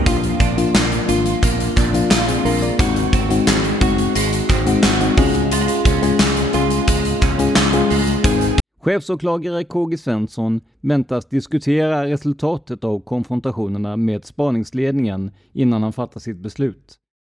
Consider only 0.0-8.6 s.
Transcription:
Already playing: A#3 D#4
0.06 A#1 F3 A#3 D4 F4, kick, closed hi-hat
0.23 closed hi-hat
0.40 A#1 D4, kick, closed hi-hat
0.57 F3 A#3 D4 F4, closed hi-hat
0.74 A#1 A#3, snare, clap, closed hi-hat, tambourine
0.92 closed hi-hat
1.08 G#1 F3 A#3 D4 F4, closed hi-hat
1.26 closed hi-hat
1.43 A#1 A#3, kick, closed hi-hat
1.60 closed hi-hat
1.77 A#1 D4, kick, clap, closed hi-hat
1.93 F3 A#3 D4 F4, closed hi-hat
2.11 A#1 F4, snare, clap, closed hi-hat, tambourine
2.28 C4 G#4, closed hi-hat
2.45 A#1 A#3 D4 A#4, open hi-hat
2.62 F4 D5, closed hi-hat
2.78 G#1 D#3 G#3 C4 D#4 F#4, kick, closed hi-hat
2.96 closed hi-hat
3.13 G#1 C4, kick, closed hi-hat
3.29 G#3 C4 D#4 F#4, closed hi-hat
3.47 G#1 G#3, snare, clap, closed hi-hat, tambourine
3.64 closed hi-hat
3.81 F#1 G#3 C4 D#4 F#4, kick, closed hi-hat
3.98 closed hi-hat
4.15 G#1 G#3, closed hi-hat
4.33 closed hi-hat
4.50 G#1 C4, kick, clap, closed hi-hat
4.66 G#3 C4 D#4 F#4, closed hi-hat
4.83 G#1 F#4, snare, clap, closed hi-hat, tambourine
5.00 G#3 C4 D#4 F#4, closed hi-hat
5.17 C#2 G#3 C#4 F4 G#4, kick, open hi-hat
5.35 closed hi-hat
5.52 G#3 F4, closed hi-hat
5.68 closed hi-hat
5.85 C#2 C#4, kick, closed hi-hat
6.02 G#3 C#4 F4 G#4, closed hi-hat
6.19 C#2 G#3, snare, clap, closed hi-hat, tambourine
6.36 closed hi-hat
6.53 C#2 G#3 C#4 F4 G#4, closed hi-hat
6.70 closed hi-hat
6.88 C#2 G#3, kick, closed hi-hat
7.05 closed hi-hat
7.22 C#2 C#4, kick, clap, closed hi-hat
7.38 G#3 C#4 F4 G#4, closed hi-hat
7.55 C#2 F4, snare, clap, closed hi-hat, tambourine
7.73 G#3 C#4 F4 G#4, closed hi-hat
7.90 C#2 G#3, open hi-hat
8.07 closed hi-hat
8.23 G#1 D#3 G#3 C4 D#4 G#4, kick, closed hi-hat
8.41 closed hi-hat

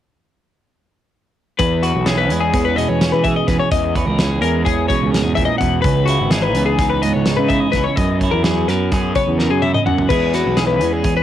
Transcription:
1.59 E2 B4, kick, closed hi-hat
1.83 F#4 B4, closed hi-hat
1.95 B1
2.06 E3 C#4 G#4, snare, closed hi-hat
2.18 B4
2.30 E2 G#3, closed hi-hat
2.40 G#4
2.54 E2 C#4, kick, closed hi-hat
2.65 B4
2.76 B2 G#3 D#5, closed hi-hat
2.89 E2 C#5
3.01 C#4, snare, closed hi-hat
3.12 E3 B4
3.24 G#4 E5, kick, closed hi-hat
3.36 D#5
3.47 E2 B4, kick, snare, closed hi-hat
3.60 C#5
3.71 E2 D#5, kick, closed hi-hat
3.95 B4 C#5, kick, closed hi-hat
4.06 C#2 A#4
4.19 E3 C#4 G#4, snare, closed hi-hat
4.42 E2 G#3 A#4, closed hi-hat
4.65 E2 C#4 G#4, kick, closed hi-hat
4.88 B2 G#3 C#5, kick, closed hi-hat
5.02 C#2
5.11 G#2 A#4, snare, closed hi-hat
5.22 E2 G#4
5.35 A#2 E5, kick, closed hi-hat
5.45 D#5
5.58 E2 B2 F#5, kick, closed hi-hat
5.82 C#2 C#3 B4, kick, closed hi-hat
6.06 E4 F#4, closed hi-hat
6.21 G#1
6.31 E3 D#4 G#4, snare, closed hi-hat
6.42 B4
6.55 C#2 B3, closed hi-hat
6.66 G#4
6.79 C#2 D#4, kick, snare, closed hi-hat
6.90 B4
7.02 G#2 B3 D#5, closed hi-hat
7.13 C#2 C#5
7.26 D#4, snare, closed hi-hat
7.37 C#3 B4
7.48 E5, kick, closed hi-hat
7.53 E4
7.60 D#5
7.72 C#2 B4, kick, snare, closed hi-hat
7.76 C#3
7.84 C#5
7.96 F#2 D#5, kick, closed hi-hat
8.20 E4 C#5, kick, closed hi-hat
8.31 E2 A#4
8.43 F#3 C#4 G#4, snare, closed hi-hat
8.68 F#2 B3 A#4, snare, closed hi-hat
8.92 F#2 C#4 G#4, kick, snare, closed hi-hat
9.15 C#3 B3 C#5, kick, closed hi-hat
9.27 E2
9.39 C#4 A#4, snare
9.50 F#2 G#4
9.62 E4 E5, high tom
9.74 D#5, mid tom
9.85 F#2 F#5, mid tom
9.98 floor tom
10.09 E2 E3 G#3 C#4 G#4 B4, kick, closed hi-hat, crash
10.34 F#4 B4, snare, closed hi-hat
10.46 B1
10.57 E3 C#4 G#4, snare, closed hi-hat
10.67 B4
10.81 E2 G#3, closed hi-hat
10.93 G#4
11.04 E2 C#4, kick, closed hi-hat
11.17 B4

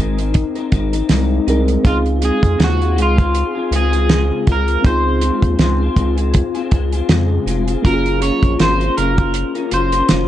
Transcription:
Already playing: G#1 G#3 C4 D#4 G#4 A#4
0.00 C4 D#4 A#4
0.18 C4 D#4 A#4, closed hi-hat
0.34 kick, closed hi-hat
0.55 C4 D#4 A#4, closed hi-hat
0.72 G#1 G#3 C4 D#4 A#4, kick, closed hi-hat
0.93 C4 D#4 A#4, closed hi-hat
1.09 C2 G#3 C4 D#4 A#4, snare, closed hi-hat
1.47 C2 G#3 C4 D#4 G#4 A#4, closed hi-hat
1.68 closed hi-hat
1.83 C#2 C#3 G#3 C4 D#4 F4 G#4 F5, kick, closed hi-hat
1.88 G#4
2.06 closed hi-hat
2.21 G#3 C4 F4 G#4, closed hi-hat
2.42 F2, kick, closed hi-hat
2.58 D#2 C#3 G#3 C4 F4 G#4, snare, closed hi-hat
2.64 F#4
2.79 C4 F4 G#4, closed hi-hat
2.96 C#2 G#3 C4 F4 G#4, closed hi-hat
3.02 F4
3.17 C4 F4 G#4, kick, closed hi-hat
3.35 closed hi-hat
3.55 C4 F4 G#4
3.71 C#2 G#3 C4 F4 G#4, closed hi-hat
3.76 G#4
3.92 C4 F4 G#4, closed hi-hat
4.09 C#3 G#3 C4 F4 G#4, snare, closed hi-hat
4.46 C#2 G#3 C4 F4 G#4, kick, closed hi-hat
4.52 A#4
4.68 closed hi-hat
4.82 C#2 C#3 G#3 C4 D#4 F4 G#4, kick, closed hi-hat
4.86 G#4 C5
5.21 G#3 C4 F4 G#4, closed hi-hat
5.42 D#2, kick, closed hi-hat
5.59 C#2 C#3 G#3 C4 F4 G#4, snare, closed hi-hat
5.79 C4 F4 G#4
5.96 C#2 G#3 C4 F4 G#4, kick, closed hi-hat
6.17 C4 F4 G#4, closed hi-hat
6.34 kick, closed hi-hat
6.54 C4 F4 G#4, closed hi-hat
6.71 C#2 G#3 C4 F4 G#4, kick, closed hi-hat
6.92 C4 F4 G#4, closed hi-hat
7.09 F2 C#3 G#3 C4 F4 G#4, snare, closed hi-hat
7.46 F1 G#3 C4 F4 G#4, closed hi-hat
7.66 C4 F4 G#4, closed hi-hat
7.82 F#1 F#3 A#3 C#4 F4 A#4, kick, closed hi-hat
7.87 F#4
7.94 G#4
8.06 closed hi-hat
8.21 F#3 C#4 F4 A#4 C#5, closed hi-hat
8.43 A#1, kick, closed hi-hat
8.59 G#1 F#3 C#4 F4 A#4 C5, snare, closed hi-hat
8.79 C#4 F4 A#4, closed hi-hat
8.97 F#1 F#3 C#4 F4 A#4, closed hi-hat
9.17 C#4 F4 A#4, kick, closed hi-hat
9.34 closed hi-hat
9.55 C#4 F4 A#4, closed hi-hat
9.71 F#1 F#3 C#4 F4 A#4 C5, closed hi-hat
9.92 C#4 F4 A#4, closed hi-hat
10.09 F#1 F#3 C#4 F4 A#4, snare, closed hi-hat

